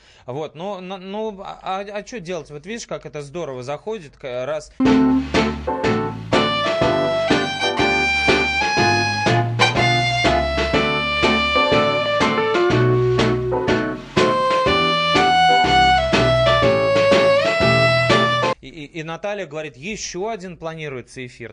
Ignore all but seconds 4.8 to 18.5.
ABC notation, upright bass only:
X:1
M:4/4
L:1/8
Q:"Swing" 1/4=122
K:Dmix
V:1 name="Upright bass" clef=bass
D,,4 A,,,4 | G,,,4 D,,4 | ^G,,,2 _B,,,2 =B,,,2 ^C,,2 | D,,4 A,,,4 |
B,,,4 F,,,4 | E,,4 C,,2 B,,,2 | A,,,4 E,,,4 |]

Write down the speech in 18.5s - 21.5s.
и, и, и Наталья говорит, еще один планируется эфир.